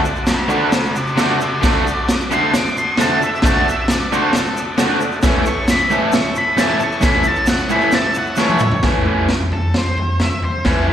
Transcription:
Already playing: F#4 A4 D5
0.05 shaker
0.16 shaker
0.27 F#4 D5, snare, crash, shaker
0.48 D3 A3 D4 F#4 A4 D5, shaker
0.72 F#4 D5, snare, crash, shaker
0.85 shaker
0.96 C5 E5, shaker
1.07 shaker
1.16 D3 A3 D4 F#4 A4, snare, crash, shaker
1.21 C5 E5
1.41 C5, shaker
1.45 E5
1.61 D3 A3 D4 F#4 A4 D5, kick, snare, crash, shaker
1.87 shaker
2.09 snare, crash, shaker
2.21 shaker
2.31 D3 A3 D4 F#4 A4 C6, shaker
2.54 D6, snare, crash, shaker
2.67 shaker
2.77 C6, shaker
2.97 D3 A3 D4 F#4 A4 A5, snare, crash, shaker
3.22 E5, shaker
3.35 shaker
3.42 D3 A3 D4 F#4 A4 A5, kick, snare, crash, shaker
3.69 E5, shaker
3.88 D5, snare, crash, shaker
4.01 shaker
4.12 D3 A3 D4 F#4 A4 C5, shaker
4.33 snare, crash, shaker
4.38 A4
4.46 shaker
4.57 shaker
4.78 D3 A3 D4 F#4 A4, snare, crash, shaker
5.00 shaker
5.12 shaker
5.22 A2 E3 A3 C#4 E4 A4 C#5, kick, snare, crash, shaker
5.46 C#6, shaker
5.68 B5, snare, crash, shaker
5.79 shaker
5.90 A2 E3 A3 C#4 E4 A4, shaker
6.12 C#6, snare, crash, shaker
6.24 shaker
6.35 B5, shaker
6.57 A2 E3 A3 C#4 E4 A4 A5, snare, crash, shaker
6.80 C#6, shaker
6.92 shaker
7.01 A2 E3 A3 C#4 E4 A4, kick, snare, crash, shaker
7.05 B5
7.13 shaker
7.23 shaker
7.28 A5
7.36 shaker
7.46 F#5, snare, crash, shaker
7.59 shaker
7.70 A2 E3 A3 C#4 E4 A4 B5, shaker
7.81 shaker
7.92 A5, snare, crash, shaker
8.14 shaker
8.18 F#5
8.26 shaker
8.36 A2 E3 A3 C#4 E4 A4, snare, shaker
8.41 C#5
8.48 high tom, shaker
8.59 mid tom, shaker
8.71 floor tom
8.83 A2 E3 A3 C#4 E4, kick, snare, floor tom
9.05 A2 E3 A3 C#4 E4, floor tom
9.29 snare, floor tom
9.52 A4, floor tom
9.74 C5, snare, floor tom
9.97 floor tom
10.20 E5, snare, floor tom
10.42 C5, floor tom
10.65 A2 E3 A3 C#4 E4 A4, kick, snare, floor tom
10.87 A2 E3 A3 C#4 E4, floor tom

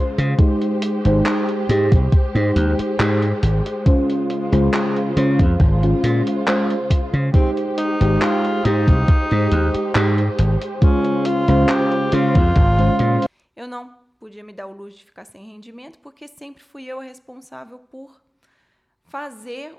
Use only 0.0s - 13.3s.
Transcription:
Already playing: C#3 G#3 F4 C5
0.18 C#3, closed hi-hat
0.38 G#3 D#4 G4 C5, kick, closed hi-hat
0.62 closed hi-hat
0.82 closed hi-hat
1.05 G#1 G#3 D#4 G4 C5, closed hi-hat
1.26 clap, closed hi-hat
1.48 closed hi-hat
1.69 G#2 G#3 D#4 G4 C5, closed hi-hat
1.92 C2, kick, closed hi-hat
2.12 kick, closed hi-hat
2.35 G#2 G#3 D#4 G4 C5, closed hi-hat
2.56 D#2, closed hi-hat
2.79 muted slap bass stroke, closed hi-hat
2.99 G#2 G#3 D#4 G4 C5, clap, closed hi-hat
3.22 closed hi-hat
3.43 G#1, closed hi-hat
3.66 closed hi-hat
3.85 C#3 G#3 C#4 F4 C5, kick, closed hi-hat
4.10 closed hi-hat
4.30 closed hi-hat
4.52 C#2 G#3 C#4 F4 C5, closed hi-hat
4.74 clap, closed hi-hat
4.96 closed hi-hat
5.16 C#3 G#3 C#4 F4 C5, closed hi-hat
5.39 F2, kick, closed hi-hat
5.60 G#1, kick, closed hi-hat
5.83 G#3 C#4 F4 C5, closed hi-hat
6.03 A#2, closed hi-hat
6.27 closed hi-hat
6.47 G#3 C#4 F4 C5, clap, closed hi-hat
6.70 closed hi-hat
6.90 kick, closed hi-hat
7.13 C#3, closed hi-hat
7.34 G#3 C4 D#4 G4 C5, kick, closed hi-hat
7.57 closed hi-hat
7.78 D#4, closed hi-hat
8.00 G#1 G#3 D#4 G4 C5, closed hi-hat
8.21 F4, clap, closed hi-hat
8.44 closed hi-hat
8.64 G#2 G#3 D#4 G4 C5, closed hi-hat
8.88 C2, kick, closed hi-hat
9.08 kick, closed hi-hat
9.31 G#2 G#3 D#4 G4 C5, closed hi-hat
9.52 D#2, closed hi-hat
9.74 muted slap bass stroke, closed hi-hat
9.95 G#2 G#3 D#4 G4 C5, clap, closed hi-hat
10.18 closed hi-hat
10.39 G#1, closed hi-hat
10.62 closed hi-hat
10.81 C#3 G#3 C#4 F4 C5, kick, closed hi-hat
11.05 closed hi-hat
11.25 F4, closed hi-hat
11.48 C#2 G#3 C#4 F4 C5, closed hi-hat
11.69 G4, clap, closed hi-hat
11.92 closed hi-hat
12.12 C#3 G#3 C#4 F4 C5, closed hi-hat
12.35 F2, kick, closed hi-hat
12.56 G#1, kick, closed hi-hat
12.78 G#3 C#4 F4 C5, closed hi-hat
12.99 A#2, closed hi-hat
13.22 closed hi-hat

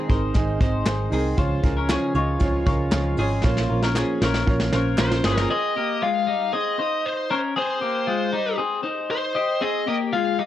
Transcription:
Already playing: D#3 C4 D#4 G#4 A#4 C5 D#5
0.08 G#1 G#3 C4 D#4 G#4 A#4 C5, kick, closed hi-hat
0.34 G#1 G#2 D#3 G#3 C4 D#4 G#4 D#5, kick, snare, closed hi-hat
0.59 G#1 G#3 C4 D#4 G#4 C5 D#5, kick, closed hi-hat
0.85 G#1 D#3 G#3 C4 D#4 G#4 C5, snare, clap, closed hi-hat
1.11 C2 G#3 C4 D#4 G#4 A#4, open hi-hat
1.37 C#2 C#3 F3 G#3 C#4 F4 G#4 C5 C#5, kick, closed hi-hat
1.63 C#2 F3 G#3 C#4 F4 G#4 A#4, kick, closed hi-hat
1.77 C#4 A#4
1.89 C#3 F3 G#3 C#4 F4 G#4 C#5, snare, clap, closed hi-hat
2.15 C#2 F3 G#3 C#4 F4 G#4 C#5 D#5, closed hi-hat
2.39 C#2 C#3 F3 G#3 C#4 F4 G#4 C#5, kick, closed hi-hat
2.65 C#2 F3 G#3 C#4 F4 G#4 A#4 C#5, kick, closed hi-hat
2.91 C#2 C#3 F3 G#3 C#4 F4 G#4 C#5, snare, clap, closed hi-hat
3.17 G#1 F3 G#3 C4 C#4 F4 G#4 C#5, open hi-hat
3.43 A#1 A#2 F3 A#3 C#4 F4 A#4 C5 C#5, kick, snare
3.57 snare
3.69 A#1 A#3 C#4 F4 A#4 C#5
3.73 F3
3.82 C#4 A#4, snare
3.94 A#2 F3 A#3 C#4 F4 G#4 A#4 C#5, snare, clap
4.21 A#1 F3 A#3 C#4 F4 A#4 C5, snare
4.34 snare
4.46 A#1 A#2 F3 A#3 C#4 F4 A#4 C#5, kick
4.60 snare
4.72 A#1 F3 A#3 C#4 F4 A#4 C5, snare
4.98 A#1 A#2 F3 A#3 C#4 F4 A#4 C5, snare, clap
5.11 snare
5.24 G1 F3 A#3 C4 C#4 F4 G#4 A#4 C#5, snare
5.38 snare
5.51 C4 G#4 D#5
5.76 A#3 G4
6.02 G#3 F4 F5
6.27 G3 D#4
6.53 C4 G#4 D#5
6.79 D#4 C5
7.06 C5
7.31 C#4 A#4 C5
7.56 C4 G#4 C5
7.81 A#3 G4
8.07 G#3 F4
8.33 G3 D#4
8.58 C4 G#4
8.83 D#4 C5
9.11 C5
9.35 G4 D#5
9.61 C4 G#4 D#5
9.87 A#3 G4 D#5
10.13 G#3 F4 F5
10.39 G3 D#4 F5

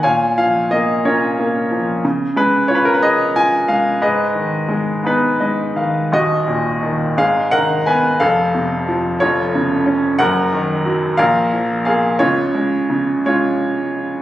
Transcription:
0.03 A#2 C#5 F5 G#5
0.38 F3 F5
0.71 A#3 D#5
1.05 C#4 F4 A#4 C#5
1.39 A#3
1.71 F3
2.05 C#3
2.36 G#3 B4
2.68 F4 C#5
2.75 B4
2.85 A#4
2.94 B4
3.02 G#4 D#5
3.35 F4 G#5
3.68 G#3 F5
4.01 G#2 G#4 B4 D#5
4.35 D#3
4.69 G#3
5.04 B3 D#4 B4
5.40 G#3 D#5
5.76 D#3 F5
6.12 D#1 D#2 F#4 D#5
6.48 A#2
6.83 D#3
7.17 G#1 G#2 G#4 F5
7.51 D#3 A#4 F#5
7.86 B3 B4 G#5
8.20 F1 F2 A4 F5
8.55 C3
8.88 F3
9.20 F1 F2 F4 C#5
9.55 C#3
9.86 C#4
10.19 F#1 F#2 A#4 F#5
10.53 D#3
10.86 F#3
11.17 A#1 A#2 A#4 F5
11.53 F3
11.85 A#3 G#4 F5
12.19 C#2 C#3 F4 C#5
12.55 G#3
12.90 C#3
13.26 G#3 F4 C#5

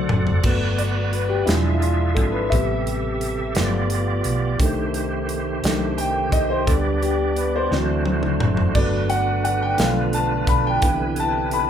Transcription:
Already playing: D3 A3 D4 F#4 A4 C5 D5 F#5
0.09 F#1, mid tom
0.27 floor tom
0.43 G1 F#3 A3 B3 F#4 B4 D5, kick, crash
0.78 D5, closed hi-hat
1.13 B4, closed hi-hat
1.29 G4
1.45 E1 F3 G#3 D4 E4 F4 G#4 E5, snare, closed hi-hat
1.74 E4
1.80 F4, closed hi-hat
2.14 G#1 A4, kick, closed hi-hat
2.31 B4
2.50 A1 C3 G3 B3 G4 A4 E5, kick, closed hi-hat
2.87 closed hi-hat
3.21 closed hi-hat
3.55 G1 F3 A3 B3 F4 D5, snare, closed hi-hat
3.90 closed hi-hat
4.24 B1, closed hi-hat
4.59 C2 D#3 A3 D4 C5, kick, closed hi-hat
4.94 closed hi-hat
5.29 closed hi-hat
5.63 C2 D#3 A3 D4, snare, closed hi-hat
5.98 G5, closed hi-hat
6.32 C2 D#5, kick, closed hi-hat
6.50 C5
6.67 D2 D3 G3 B3 D4 A4 D5, kick, closed hi-hat
7.02 G4, closed hi-hat
7.36 B4, closed hi-hat
7.56 C5
7.71 D2 E3 F#3 A3 C4 F#4 C5 D5, snare
8.06 high tom
8.23 mid tom
8.40 F#1, mid tom
8.57 floor tom
8.74 G1 D3 F#3 A3 B3 D4 B4 D5, kick, splash
9.09 F#5, closed hi-hat
9.44 F#5, closed hi-hat
9.62 G5
9.78 B1 F3 A3 B3 D4 F4 F5, snare, closed hi-hat
10.13 A5, closed hi-hat
10.47 B1 B5, kick, closed hi-hat
10.67 G5
10.82 C2 C3 E3 B3 D4 E4, kick, closed hi-hat
11.16 A5, closed hi-hat
11.51 B5, closed hi-hat

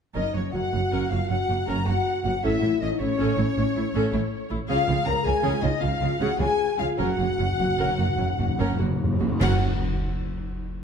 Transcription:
0.14 F#1 F#2 C#4 D#4 A#4 D#5
0.33 F#1 F#2 A#3 C#4 F#4 C#5
0.51 F#1 F#2 F#3 C#4 F#4 F#5
0.72 F#1 F#2 A#3 F#4
0.91 F#1 F#2 C#4 A#4
1.09 F#1 F#2 A#3 F4 F#4 F5
1.29 F#1 F#2 F#3 C#4 F#4 F#5
1.48 F#1 F#2 A#3 F#4
1.66 F#1 F#2 C#4 A#4 A#5
1.85 F#1 F#2 A#3 F#4 F#5
2.23 F#1 F#2 A#3 F#4 F#5
2.43 A1 A2 C#4 E4 A4 E5
2.62 A1 A2 A3 E4
2.81 A1 A2 E3 C#4 D#4 D#5
2.99 A1 A2 A3 C#4 E4 C#5
3.18 A1 A2 C#4 A4
3.37 A1 A2 A3 E4
3.57 A1 A2 E3 C#4
3.75 A1 A2 A3 E4
3.94 A1 A2 C#4 A4
4.12 A1 A2 A3 E4
4.50 A1 A2 A3 E4
4.68 C#2 C#3 C#4 F4 G#4 F5
4.87 C#2 C#3 G#3 F4
5.06 C#2 C#3 F3 C#4 A#4 A#5
5.23 C#2 C#3 G#3 F4 G#4 G#5
5.43 C#2 C#3 C#4 G#4
5.62 C#2 C#3 G#3 D#4 F4 D#5
5.81 C#2 C#3 F3 C#4 F4 F5
6.00 C#2 C#3 G#3 F4
6.19 C#2 C#3 C#4 F#4 G#4 F#5
6.39 C#2 C#3 G#3 F4 G#4 G#5
6.78 C#2 C#3 G#3 F4 F5
6.98 F#1 F#2 C#4 F#4 A#4 F#5
7.07 F#2
7.14 F#2
7.18 F#1 F#2 A#3 F#4
7.29 F#2
7.37 F#1 F#2 F#3 C#4
7.44 F#2
7.52 F#2
7.59 F#1 F#2 A#3 F#4
7.68 F#2
7.76 F#1 F#2 C#4 A#4
7.84 F#2
7.92 F#2
7.98 F#1 F#2 A#3 F#4
8.08 F#2
8.16 F#1 F#2 F#3 C#4
8.24 F#2
8.32 F#2
8.38 F#1 F#2 A#3 F#4
8.48 F#2
8.56 F#2 C#4 A#4
8.60 F#1
8.65 F#2
8.73 F#2
8.79 F#1 F#2 A#3 F#4
8.88 F#2
8.96 F#2
9.04 F#2
9.13 F#2
9.20 F#1 F#2 A#3 F#4
9.29 F#2
9.40 F#1 F#2 C#4 F#4 A#4 F#5, concert bass drum, crash

